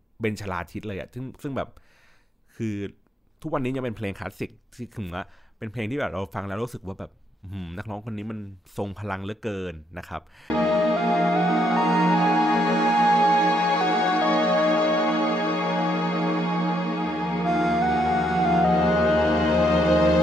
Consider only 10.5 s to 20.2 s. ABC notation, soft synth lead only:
X:1
M:4/4
L:1/16
Q:1/4=74
K:Ebdor
V:1 name="Soft synth lead"
e2 f2 g2 b2 a8 | g2 e6 z8 | z2 f2 g3 f e8 |]